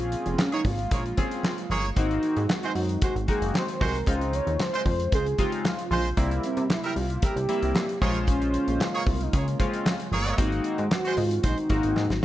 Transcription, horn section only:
0, 0, Header, 1, 2, 480
1, 0, Start_track
1, 0, Tempo, 526316
1, 1791, Time_signature, 4, 2, 24, 8
1, 11167, End_track
2, 0, Start_track
2, 0, Title_t, "Horn section"
2, 0, Program_c, 0, 61
2, 477, Note_on_c, 0, 58, 91
2, 477, Note_on_c, 0, 73, 110
2, 478, Note_on_c, 0, 68, 95
2, 549, Note_off_c, 0, 73, 0
2, 550, Note_off_c, 0, 58, 0
2, 550, Note_off_c, 0, 68, 0
2, 834, Note_on_c, 0, 68, 81
2, 835, Note_on_c, 0, 58, 83
2, 835, Note_on_c, 0, 73, 90
2, 941, Note_off_c, 0, 58, 0
2, 941, Note_off_c, 0, 68, 0
2, 942, Note_off_c, 0, 73, 0
2, 1552, Note_on_c, 0, 68, 109
2, 1553, Note_on_c, 0, 58, 106
2, 1554, Note_on_c, 0, 73, 118
2, 1705, Note_off_c, 0, 58, 0
2, 1705, Note_off_c, 0, 68, 0
2, 1706, Note_off_c, 0, 73, 0
2, 2400, Note_on_c, 0, 56, 97
2, 2400, Note_on_c, 0, 66, 98
2, 2400, Note_on_c, 0, 72, 103
2, 2471, Note_off_c, 0, 56, 0
2, 2471, Note_off_c, 0, 66, 0
2, 2471, Note_off_c, 0, 72, 0
2, 2751, Note_on_c, 0, 56, 80
2, 2752, Note_on_c, 0, 72, 91
2, 2753, Note_on_c, 0, 66, 76
2, 2859, Note_off_c, 0, 56, 0
2, 2860, Note_off_c, 0, 66, 0
2, 2860, Note_off_c, 0, 72, 0
2, 3471, Note_on_c, 0, 56, 108
2, 3473, Note_on_c, 0, 72, 115
2, 3475, Note_on_c, 0, 66, 107
2, 3624, Note_off_c, 0, 56, 0
2, 3626, Note_off_c, 0, 72, 0
2, 3627, Note_off_c, 0, 66, 0
2, 4317, Note_on_c, 0, 65, 92
2, 4317, Note_on_c, 0, 72, 115
2, 4318, Note_on_c, 0, 56, 95
2, 4389, Note_off_c, 0, 65, 0
2, 4389, Note_off_c, 0, 72, 0
2, 4390, Note_off_c, 0, 56, 0
2, 4676, Note_on_c, 0, 56, 83
2, 4676, Note_on_c, 0, 72, 89
2, 4677, Note_on_c, 0, 65, 80
2, 4782, Note_off_c, 0, 56, 0
2, 4782, Note_off_c, 0, 72, 0
2, 4783, Note_off_c, 0, 65, 0
2, 5390, Note_on_c, 0, 65, 107
2, 5391, Note_on_c, 0, 56, 112
2, 5391, Note_on_c, 0, 72, 124
2, 5544, Note_off_c, 0, 56, 0
2, 5544, Note_off_c, 0, 65, 0
2, 5544, Note_off_c, 0, 72, 0
2, 6238, Note_on_c, 0, 55, 101
2, 6239, Note_on_c, 0, 70, 105
2, 6240, Note_on_c, 0, 64, 98
2, 6310, Note_off_c, 0, 55, 0
2, 6311, Note_off_c, 0, 70, 0
2, 6312, Note_off_c, 0, 64, 0
2, 6593, Note_on_c, 0, 70, 89
2, 6595, Note_on_c, 0, 55, 83
2, 6596, Note_on_c, 0, 64, 82
2, 6701, Note_off_c, 0, 70, 0
2, 6702, Note_off_c, 0, 55, 0
2, 6702, Note_off_c, 0, 64, 0
2, 7311, Note_on_c, 0, 58, 107
2, 7311, Note_on_c, 0, 73, 122
2, 7312, Note_on_c, 0, 68, 105
2, 7464, Note_off_c, 0, 58, 0
2, 7464, Note_off_c, 0, 73, 0
2, 7465, Note_off_c, 0, 68, 0
2, 8157, Note_on_c, 0, 58, 103
2, 8158, Note_on_c, 0, 68, 99
2, 8158, Note_on_c, 0, 73, 109
2, 8229, Note_off_c, 0, 58, 0
2, 8230, Note_off_c, 0, 68, 0
2, 8230, Note_off_c, 0, 73, 0
2, 8512, Note_on_c, 0, 58, 82
2, 8513, Note_on_c, 0, 68, 76
2, 8513, Note_on_c, 0, 73, 89
2, 8620, Note_off_c, 0, 58, 0
2, 8620, Note_off_c, 0, 68, 0
2, 8620, Note_off_c, 0, 73, 0
2, 9232, Note_on_c, 0, 68, 110
2, 9233, Note_on_c, 0, 58, 110
2, 9233, Note_on_c, 0, 73, 124
2, 9436, Note_off_c, 0, 68, 0
2, 9436, Note_off_c, 0, 73, 0
2, 9437, Note_off_c, 0, 58, 0
2, 10076, Note_on_c, 0, 56, 99
2, 10076, Note_on_c, 0, 66, 93
2, 10077, Note_on_c, 0, 72, 106
2, 10148, Note_off_c, 0, 56, 0
2, 10149, Note_off_c, 0, 66, 0
2, 10150, Note_off_c, 0, 72, 0
2, 10428, Note_on_c, 0, 56, 80
2, 10428, Note_on_c, 0, 66, 74
2, 10428, Note_on_c, 0, 72, 97
2, 10537, Note_off_c, 0, 56, 0
2, 10538, Note_off_c, 0, 66, 0
2, 10538, Note_off_c, 0, 72, 0
2, 11167, End_track
0, 0, End_of_file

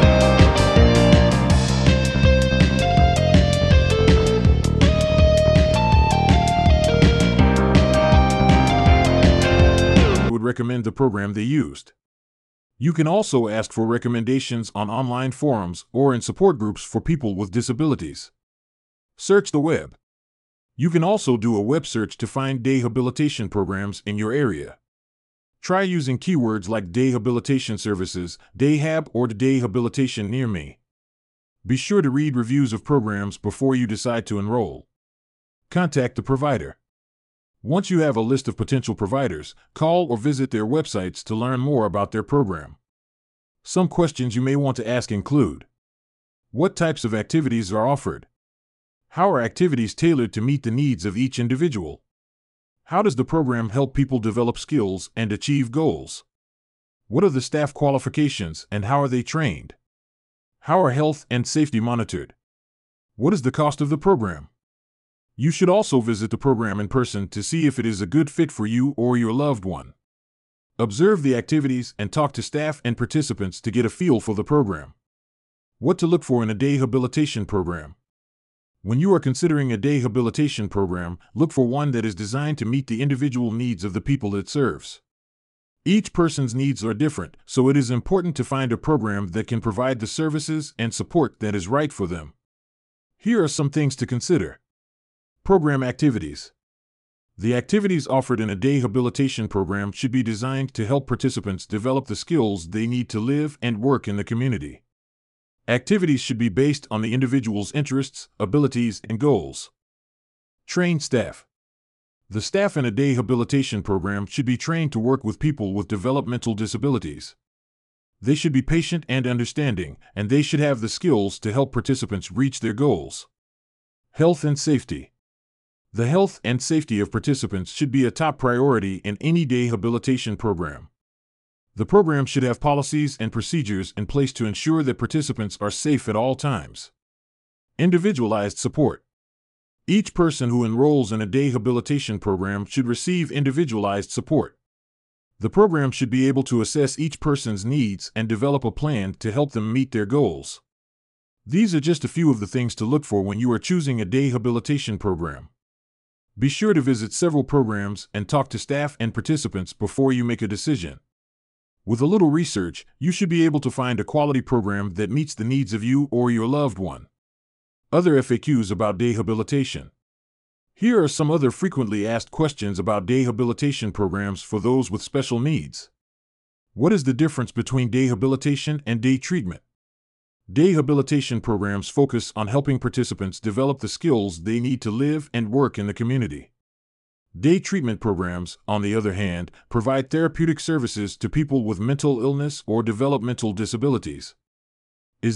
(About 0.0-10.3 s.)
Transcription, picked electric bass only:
0, 0, Header, 1, 2, 480
1, 0, Start_track
1, 0, Tempo, 368098
1, 47, Time_signature, 4, 2, 24, 8
1, 13425, End_track
2, 0, Start_track
2, 0, Title_t, "Picked electric bass"
2, 0, Program_c, 0, 34
2, 38, Note_on_c, 0, 36, 107
2, 449, Note_off_c, 0, 36, 0
2, 514, Note_on_c, 0, 31, 104
2, 621, Note_off_c, 0, 31, 0
2, 758, Note_on_c, 0, 31, 98
2, 863, Note_off_c, 0, 31, 0
2, 991, Note_on_c, 0, 34, 96
2, 1201, Note_off_c, 0, 34, 0
2, 1239, Note_on_c, 0, 34, 104
2, 1464, Note_off_c, 0, 34, 0
2, 1724, Note_on_c, 0, 36, 72
2, 1940, Note_off_c, 0, 36, 0
2, 1953, Note_on_c, 0, 36, 87
2, 2161, Note_off_c, 0, 36, 0
2, 2197, Note_on_c, 0, 36, 86
2, 2710, Note_off_c, 0, 36, 0
2, 2798, Note_on_c, 0, 36, 78
2, 3208, Note_off_c, 0, 36, 0
2, 3276, Note_on_c, 0, 36, 74
2, 3483, Note_off_c, 0, 36, 0
2, 3519, Note_on_c, 0, 36, 88
2, 3623, Note_off_c, 0, 36, 0
2, 3632, Note_on_c, 0, 31, 66
2, 3841, Note_off_c, 0, 31, 0
2, 3877, Note_on_c, 0, 29, 88
2, 4084, Note_off_c, 0, 29, 0
2, 4126, Note_on_c, 0, 29, 85
2, 4635, Note_off_c, 0, 29, 0
2, 4712, Note_on_c, 0, 29, 84
2, 5126, Note_off_c, 0, 29, 0
2, 5198, Note_on_c, 0, 29, 87
2, 5405, Note_off_c, 0, 29, 0
2, 5427, Note_on_c, 0, 29, 94
2, 5537, Note_off_c, 0, 29, 0
2, 5556, Note_on_c, 0, 34, 75
2, 5764, Note_off_c, 0, 34, 0
2, 5800, Note_on_c, 0, 27, 81
2, 6007, Note_off_c, 0, 27, 0
2, 6036, Note_on_c, 0, 27, 86
2, 6550, Note_off_c, 0, 27, 0
2, 6645, Note_on_c, 0, 27, 74
2, 7053, Note_off_c, 0, 27, 0
2, 7115, Note_on_c, 0, 27, 86
2, 7324, Note_off_c, 0, 27, 0
2, 7353, Note_on_c, 0, 27, 89
2, 7460, Note_off_c, 0, 27, 0
2, 7478, Note_on_c, 0, 34, 82
2, 7685, Note_off_c, 0, 34, 0
2, 7716, Note_on_c, 0, 27, 80
2, 7925, Note_off_c, 0, 27, 0
2, 7958, Note_on_c, 0, 27, 93
2, 8471, Note_off_c, 0, 27, 0
2, 8558, Note_on_c, 0, 27, 75
2, 8970, Note_off_c, 0, 27, 0
2, 9021, Note_on_c, 0, 27, 77
2, 9236, Note_off_c, 0, 27, 0
2, 9265, Note_on_c, 0, 27, 92
2, 9376, Note_off_c, 0, 27, 0
2, 9393, Note_on_c, 0, 34, 72
2, 9603, Note_off_c, 0, 34, 0
2, 9637, Note_on_c, 0, 36, 78
2, 9845, Note_off_c, 0, 36, 0
2, 9876, Note_on_c, 0, 36, 89
2, 10390, Note_off_c, 0, 36, 0
2, 10463, Note_on_c, 0, 36, 71
2, 10881, Note_off_c, 0, 36, 0
2, 10951, Note_on_c, 0, 36, 91
2, 11161, Note_off_c, 0, 36, 0
2, 11202, Note_on_c, 0, 36, 94
2, 11306, Note_off_c, 0, 36, 0
2, 11320, Note_on_c, 0, 31, 74
2, 11526, Note_off_c, 0, 31, 0
2, 11550, Note_on_c, 0, 29, 91
2, 11761, Note_off_c, 0, 29, 0
2, 11796, Note_on_c, 0, 29, 94
2, 12310, Note_off_c, 0, 29, 0
2, 12399, Note_on_c, 0, 29, 82
2, 12809, Note_off_c, 0, 29, 0
2, 12872, Note_on_c, 0, 29, 80
2, 13081, Note_off_c, 0, 29, 0
2, 13102, Note_on_c, 0, 29, 93
2, 13209, Note_off_c, 0, 29, 0
2, 13217, Note_on_c, 0, 36, 71
2, 13425, Note_off_c, 0, 36, 0
2, 13425, End_track
0, 0, End_of_file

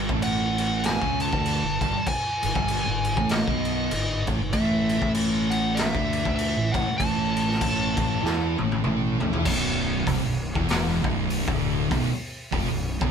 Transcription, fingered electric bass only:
0, 0, Header, 1, 2, 480
1, 0, Start_track
1, 0, Tempo, 614754
1, 1614, Time_signature, 4, 2, 24, 8
1, 10231, End_track
2, 0, Start_track
2, 0, Title_t, "Fingered electric bass"
2, 0, Program_c, 0, 33
2, 73, Note_on_c, 0, 33, 101
2, 762, Note_off_c, 0, 33, 0
2, 792, Note_on_c, 0, 37, 102
2, 1016, Note_off_c, 0, 37, 0
2, 1039, Note_on_c, 0, 38, 103
2, 1260, Note_off_c, 0, 38, 0
2, 1272, Note_on_c, 0, 31, 79
2, 1404, Note_off_c, 0, 31, 0
2, 1415, Note_on_c, 0, 31, 95
2, 1507, Note_off_c, 0, 31, 0
2, 1905, Note_on_c, 0, 31, 80
2, 1990, Note_off_c, 0, 31, 0
2, 1994, Note_on_c, 0, 31, 95
2, 2218, Note_off_c, 0, 31, 0
2, 2243, Note_on_c, 0, 31, 70
2, 2463, Note_off_c, 0, 31, 0
2, 2480, Note_on_c, 0, 33, 106
2, 2702, Note_off_c, 0, 33, 0
2, 2715, Note_on_c, 0, 35, 100
2, 3032, Note_off_c, 0, 35, 0
2, 3061, Note_on_c, 0, 31, 91
2, 3321, Note_off_c, 0, 31, 0
2, 3340, Note_on_c, 0, 33, 101
2, 3432, Note_off_c, 0, 33, 0
2, 3440, Note_on_c, 0, 31, 87
2, 3532, Note_off_c, 0, 31, 0
2, 3538, Note_on_c, 0, 33, 98
2, 3892, Note_off_c, 0, 33, 0
2, 3921, Note_on_c, 0, 33, 100
2, 4610, Note_off_c, 0, 33, 0
2, 4646, Note_on_c, 0, 38, 106
2, 4866, Note_off_c, 0, 38, 0
2, 4882, Note_on_c, 0, 38, 108
2, 5105, Note_off_c, 0, 38, 0
2, 5134, Note_on_c, 0, 33, 80
2, 5258, Note_off_c, 0, 33, 0
2, 5266, Note_on_c, 0, 33, 97
2, 5356, Note_off_c, 0, 33, 0
2, 5466, Note_on_c, 0, 33, 99
2, 5912, Note_off_c, 0, 33, 0
2, 5946, Note_on_c, 0, 33, 103
2, 6205, Note_off_c, 0, 33, 0
2, 6227, Note_on_c, 0, 33, 94
2, 6409, Note_off_c, 0, 33, 0
2, 6432, Note_on_c, 0, 40, 87
2, 6688, Note_off_c, 0, 40, 0
2, 6719, Note_on_c, 0, 33, 91
2, 6896, Note_off_c, 0, 33, 0
2, 6913, Note_on_c, 0, 33, 97
2, 7168, Note_off_c, 0, 33, 0
2, 7192, Note_on_c, 0, 33, 92
2, 7279, Note_off_c, 0, 33, 0
2, 7300, Note_on_c, 0, 40, 92
2, 7384, Note_off_c, 0, 40, 0
2, 7388, Note_on_c, 0, 23, 104
2, 7832, Note_off_c, 0, 23, 0
2, 7861, Note_on_c, 0, 24, 106
2, 7991, Note_off_c, 0, 24, 0
2, 8010, Note_on_c, 0, 23, 82
2, 8228, Note_off_c, 0, 23, 0
2, 8245, Note_on_c, 0, 28, 109
2, 8595, Note_off_c, 0, 28, 0
2, 8624, Note_on_c, 0, 23, 105
2, 8936, Note_off_c, 0, 23, 0
2, 8964, Note_on_c, 0, 26, 99
2, 9276, Note_off_c, 0, 26, 0
2, 9303, Note_on_c, 0, 23, 105
2, 9430, Note_off_c, 0, 23, 0
2, 9786, Note_on_c, 0, 29, 103
2, 9910, Note_off_c, 0, 29, 0
2, 9926, Note_on_c, 0, 23, 74
2, 10143, Note_off_c, 0, 23, 0
2, 10164, Note_on_c, 0, 23, 110
2, 10231, Note_off_c, 0, 23, 0
2, 10231, End_track
0, 0, End_of_file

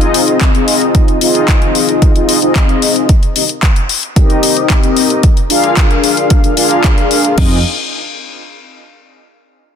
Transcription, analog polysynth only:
0, 0, Header, 1, 2, 480
1, 0, Start_track
1, 0, Key_signature, -4, "minor"
1, 0, Tempo, 535714
1, 849, Time_signature, 4, 2, 24, 8
1, 8738, End_track
2, 0, Start_track
2, 0, Title_t, "Analog polysynth"
2, 0, Program_c, 0, 90
2, 0, Note_on_c, 0, 60, 84
2, 0, Note_on_c, 0, 63, 77
2, 0, Note_on_c, 0, 65, 75
2, 0, Note_on_c, 0, 68, 78
2, 0, Note_on_c, 0, 75, 92
2, 457, Note_off_c, 0, 60, 0
2, 460, Note_off_c, 0, 63, 0
2, 462, Note_off_c, 0, 65, 0
2, 464, Note_off_c, 0, 68, 0
2, 466, Note_off_c, 0, 75, 0
2, 484, Note_on_c, 0, 60, 76
2, 489, Note_on_c, 0, 63, 69
2, 493, Note_on_c, 0, 65, 67
2, 497, Note_on_c, 0, 68, 71
2, 502, Note_on_c, 0, 75, 84
2, 1058, Note_off_c, 0, 60, 0
2, 1060, Note_off_c, 0, 63, 0
2, 1062, Note_off_c, 0, 65, 0
2, 1064, Note_off_c, 0, 68, 0
2, 1066, Note_off_c, 0, 75, 0
2, 1084, Note_on_c, 0, 60, 87
2, 1088, Note_on_c, 0, 63, 81
2, 1092, Note_on_c, 0, 65, 84
2, 1097, Note_on_c, 0, 68, 79
2, 1101, Note_on_c, 0, 75, 91
2, 1899, Note_off_c, 0, 60, 0
2, 1901, Note_off_c, 0, 63, 0
2, 1903, Note_off_c, 0, 65, 0
2, 1906, Note_off_c, 0, 68, 0
2, 1908, Note_off_c, 0, 75, 0
2, 1927, Note_on_c, 0, 60, 76
2, 1930, Note_on_c, 0, 63, 65
2, 1933, Note_on_c, 0, 65, 70
2, 1934, Note_on_c, 0, 68, 65
2, 1936, Note_on_c, 0, 75, 82
2, 2140, Note_off_c, 0, 60, 0
2, 2141, Note_off_c, 0, 63, 0
2, 2143, Note_off_c, 0, 65, 0
2, 2143, Note_off_c, 0, 68, 0
2, 2144, Note_off_c, 0, 75, 0
2, 2164, Note_on_c, 0, 60, 81
2, 2169, Note_on_c, 0, 63, 75
2, 2173, Note_on_c, 0, 65, 75
2, 2178, Note_on_c, 0, 68, 76
2, 2182, Note_on_c, 0, 75, 91
2, 2752, Note_off_c, 0, 60, 0
2, 2754, Note_off_c, 0, 63, 0
2, 2756, Note_off_c, 0, 65, 0
2, 2759, Note_off_c, 0, 68, 0
2, 2761, Note_off_c, 0, 75, 0
2, 3007, Note_on_c, 0, 60, 73
2, 3009, Note_on_c, 0, 63, 67
2, 3012, Note_on_c, 0, 67, 67
2, 3014, Note_on_c, 0, 70, 70
2, 3016, Note_on_c, 0, 75, 82
2, 3077, Note_off_c, 0, 60, 0
2, 3078, Note_off_c, 0, 63, 0
2, 3079, Note_off_c, 0, 67, 0
2, 3081, Note_off_c, 0, 70, 0
2, 3082, Note_off_c, 0, 75, 0
2, 3721, Note_on_c, 0, 60, 84
2, 3726, Note_on_c, 0, 63, 82
2, 3729, Note_on_c, 0, 67, 79
2, 3734, Note_on_c, 0, 70, 76
2, 3739, Note_on_c, 0, 75, 90
2, 4298, Note_off_c, 0, 60, 0
2, 4300, Note_off_c, 0, 63, 0
2, 4302, Note_off_c, 0, 67, 0
2, 4304, Note_off_c, 0, 70, 0
2, 4306, Note_off_c, 0, 75, 0
2, 4327, Note_on_c, 0, 60, 77
2, 4330, Note_on_c, 0, 63, 67
2, 4331, Note_on_c, 0, 67, 68
2, 4334, Note_on_c, 0, 70, 69
2, 4335, Note_on_c, 0, 75, 84
2, 4673, Note_off_c, 0, 60, 0
2, 4675, Note_off_c, 0, 63, 0
2, 4675, Note_off_c, 0, 67, 0
2, 4677, Note_off_c, 0, 70, 0
2, 4677, Note_off_c, 0, 75, 0
2, 4920, Note_on_c, 0, 62, 88
2, 4925, Note_on_c, 0, 65, 80
2, 4930, Note_on_c, 0, 68, 80
2, 4934, Note_on_c, 0, 70, 76
2, 4940, Note_on_c, 0, 77, 101
2, 5737, Note_off_c, 0, 62, 0
2, 5740, Note_off_c, 0, 65, 0
2, 5742, Note_off_c, 0, 68, 0
2, 5744, Note_off_c, 0, 70, 0
2, 5747, Note_off_c, 0, 77, 0
2, 5767, Note_on_c, 0, 62, 76
2, 5769, Note_on_c, 0, 65, 69
2, 5771, Note_on_c, 0, 68, 68
2, 5774, Note_on_c, 0, 70, 71
2, 5776, Note_on_c, 0, 77, 84
2, 5864, Note_off_c, 0, 62, 0
2, 5864, Note_off_c, 0, 65, 0
2, 5866, Note_off_c, 0, 68, 0
2, 5867, Note_off_c, 0, 70, 0
2, 5868, Note_off_c, 0, 77, 0
2, 5880, Note_on_c, 0, 62, 99
2, 5884, Note_on_c, 0, 65, 83
2, 5888, Note_on_c, 0, 68, 91
2, 5894, Note_on_c, 0, 70, 83
2, 5897, Note_on_c, 0, 77, 102
2, 6590, Note_off_c, 0, 62, 0
2, 6593, Note_off_c, 0, 65, 0
2, 6594, Note_off_c, 0, 68, 0
2, 6597, Note_off_c, 0, 70, 0
2, 6599, Note_off_c, 0, 77, 0
2, 6599, Note_on_c, 0, 60, 81
2, 6605, Note_on_c, 0, 63, 75
2, 6611, Note_on_c, 0, 65, 77
2, 6620, Note_on_c, 0, 68, 75
2, 6625, Note_on_c, 0, 75, 97
2, 6783, Note_off_c, 0, 60, 0
2, 6786, Note_off_c, 0, 63, 0
2, 6789, Note_off_c, 0, 65, 0
2, 6794, Note_off_c, 0, 68, 0
2, 6797, Note_off_c, 0, 75, 0
2, 8738, End_track
0, 0, End_of_file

